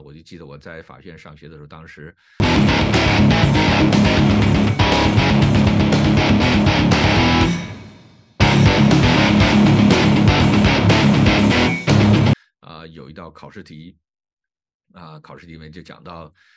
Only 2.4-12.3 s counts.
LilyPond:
<<
  \new Staff \with { instrumentName = "Distorted electric guitar" } { \clef bass \time 4/4 \key cis \minor \tempo 4 = 120 <e, b,>16 <cis, gis,>16 <cis, gis,>16 <cis, gis,>16 <d, a,>16 <cis, gis,>16 <cis, gis,>16 <a, e>16 <cis, gis,>16 <gis, dis>16 <cis, gis,>16 <cis, gis,>16 <cis, gis,>16 <gis, dis>16 <cis, gis,>16 <cis, gis,>16 | <cis, gis,>16 <cis, gis,>16 r16 <cis, gis, cis>8 <cis, gis,>16 <fis, cis>16 <cis, gis,>16 <cis, gis,>16 <cis, gis,>16 <cis, gis,>16 <cis, gis,>16 <cis, gis,>16 <cis, gis,>16 <cis, gis,>16 <cis, gis,>16 | <e, b,>16 <cis, gis,>16 <cis, gis,>16 <cis, gis,>16 <d, a,>16 <cis, gis,>16 <e, b, e>8 r2 | <cis, gis,>16 <cis, gis,>16 <g, d>16 <cis, gis,>16 <cis, gis,>16 <e, b,>16 <cis, gis,>16 <cis, gis,>16 <d, a,>16 <cis, gis,>16 <cis, gis,>16 <cis, gis,>16 <e, b,>16 <cis, gis,>16 <cis, gis,>16 <g, d>16 |
<cis, gis,>16 <cis, gis,>16 <cis, gis,>16 <cis, gis,>16 <d, a,>16 <cis, gis,>16 <cis, gis,>16 <cis, gis,>16 <cis, gis,>16 <e, b,>16 r8 <cis, gis,>16 <cis, gis,>16 <cis, gis,>16 <cis, gis,>16 | }
  \new Staff \with { instrumentName = "Distorted electric guitar" } { \clef bass \time 4/4 \key cis \minor <e, b,>16 <cis, gis,>16 <cis, gis,>16 <cis, gis,>16 <d, a,>16 <cis, gis,>16 <cis, gis,>16 <a, e>16 <cis, gis,>16 <gis, dis>16 <cis, gis,>16 <cis, gis,>16 <cis, gis,>16 <gis, dis>16 <cis, gis,>16 <cis, gis,>16 | <cis, gis,>16 <cis, gis,>16 r16 <cis, gis, cis>8 <cis, gis,>16 <fis, cis>16 <cis, gis,>16 <cis, gis,>16 <cis, gis,>16 <cis, gis,>16 <cis, gis,>16 <cis, gis,>16 <cis, gis,>16 <cis, gis,>16 <cis, gis,>16 | <e, b,>16 <cis, gis,>16 <cis, gis,>16 <cis, gis,>16 <d, a,>16 <cis, gis,>16 <e, b, e>8 r2 | <cis, gis,>16 <cis, gis,>16 <g, d>16 <cis, gis,>16 <cis, gis,>16 <e, b,>16 <cis, gis,>16 <cis, gis,>16 <d, a,>16 <cis, gis,>16 <cis, gis,>16 <cis, gis,>16 <e, b,>16 <cis, gis,>16 <cis, gis,>16 <g, d>16 |
<cis, gis,>16 <cis, gis,>16 <cis, gis,>16 <cis, gis,>16 <d, a,>16 <cis, gis,>16 <cis, gis,>16 <cis, gis,>16 <cis, gis,>16 <e, b,>16 r8 <cis, gis,>16 <cis, gis,>16 <cis, gis,>16 <cis, gis,>16 | }
  \new Staff \with { instrumentName = "Distorted electric guitar" } { \clef bass \time 4/4 \key cis \minor r1 | r1 | r1 | <cis, gis,>16 <cis, gis,>16 <g, d>16 <cis, gis,>16 <cis, gis,>16 <e, b,>16 <cis, gis,>16 <cis, gis,>16 <d, a,>16 <cis, gis,>16 <cis, gis,>16 <cis, gis,>16 <e, b,>16 <cis, gis,>16 <cis, gis,>16 <g, d>16 |
<cis, gis,>16 <cis, gis,>16 <cis, gis,>16 <cis, gis,>16 <d, a,>16 <cis, gis,>16 <cis, gis,>16 <cis, gis,>16 <cis, gis,>16 <e, b,>16 r8 <cis, gis,>16 <cis, gis,>16 <cis, gis,>16 <cis, gis,>16 | }
  \new Staff \with { instrumentName = "Picked electric bass" } { \clef bass \time 4/4 \key cis \minor e,,16 cis,,16 cis,,16 cis,,16 d,,16 cis,,16 cis,,16 a,,16 cis,,16 gis,,16 cis,,16 cis,,16 cis,,16 gis,,16 cis,,16 cis,,16 | cis,,16 cis,,16 r16 cis,,8 cis,,16 fis,,16 cis,,16 cis,,16 cis,,16 cis,,16 cis,,16 cis,,16 cis,,16 cis,,16 cis,,16 | e,,16 cis,,16 cis,,16 cis,,16 d,,16 cis,,16 e,,8 r2 | cis,,16 cis,,16 g,,16 cis,,16 cis,,16 e,,16 cis,,16 cis,,16 d,,16 cis,,16 cis,,16 cis,,16 e,,16 cis,,16 cis,,16 g,,16 |
cis,,16 cis,,16 cis,,16 cis,,16 d,,16 cis,,16 cis,,16 cis,,16 cis,,16 e,,16 r8 cis,,16 cis,,16 cis,,16 cis,,16 | }
  \new DrumStaff \with { instrumentName = "Drums" } \drummode { \time 4/4 <hho bd>16 bd16 bd16 bd16 <hho sn>16 bd16 bd16 bd16 <hho bd>16 bd16 bd16 bd16 <hho sn>16 bd16 bd16 bd16 | <hho bd>16 bd8 bd16 <hho sn>16 bd16 bd16 bd16 <hho bd>16 <bd sn>16 bd16 bd16 <hho sn>16 bd16 bd16 bd16 | <hho bd>16 bd16 bd16 bd16 <hho sn>16 bd16 bd8 <cymc bd>4 r4 | <cymc bd>8 bd8 <hho sn>16 bd8. <hho bd>4 <hho sn>8. bd16 |
<hho bd>8 bd8 <hho sn>8. bd16 hho4 <hho sn>4 | }
>>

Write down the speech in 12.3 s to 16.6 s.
啊有一道考试题，啊考试题里面就讲到